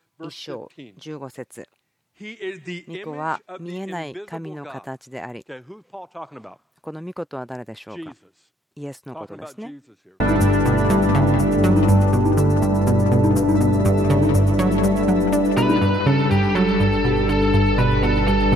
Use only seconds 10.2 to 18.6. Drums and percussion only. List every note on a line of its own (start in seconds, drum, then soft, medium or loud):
10.29 low bongo medium
10.29 shaker soft
10.41 shaker medium
10.53 shaker soft
10.66 shaker medium
10.78 shaker soft
10.90 shaker medium
11.02 shaker soft
11.15 shaker soft
11.27 shaker soft
11.39 shaker medium
11.52 shaker soft
11.64 shaker medium
11.76 low bongo medium
11.76 shaker soft
11.89 shaker medium
12.01 shaker soft
12.13 shaker medium
12.25 low bongo medium
12.25 shaker soft
12.38 shaker medium
12.50 shaker soft
12.62 shaker medium
12.75 shaker soft
12.87 shaker medium
12.99 shaker soft
13.12 shaker soft
13.24 low bongo medium
13.24 shaker soft
13.36 shaker medium
13.49 low bongo medium
13.49 shaker soft
13.61 shaker medium
13.73 shaker soft
13.85 shaker medium
13.98 shaker soft
14.10 shaker medium
14.22 low bongo medium
14.22 shaker soft
14.35 shaker medium
14.47 shaker soft
14.59 shaker medium
14.71 shaker soft
14.84 shaker medium
14.96 shaker soft
15.08 shaker soft
15.21 shaker soft
15.33 shaker medium
15.45 shaker soft
15.57 shaker medium
15.70 low bongo medium
15.70 shaker soft
15.82 shaker medium
15.94 shaker soft
16.07 shaker medium
16.19 low bongo medium
16.19 shaker soft
16.31 shaker medium
16.43 shaker soft
16.56 shaker medium
16.68 shaker soft
16.80 shaker medium
16.92 shaker soft
17.05 shaker soft
17.17 low bongo medium
17.17 shaker soft
17.29 shaker medium
17.41 low bongo medium
17.41 shaker soft
17.54 shaker medium
17.66 shaker soft
17.79 shaker medium
17.91 shaker soft
18.03 shaker medium
18.15 low bongo medium
18.15 shaker soft
18.28 shaker medium
18.40 shaker soft
18.52 shaker medium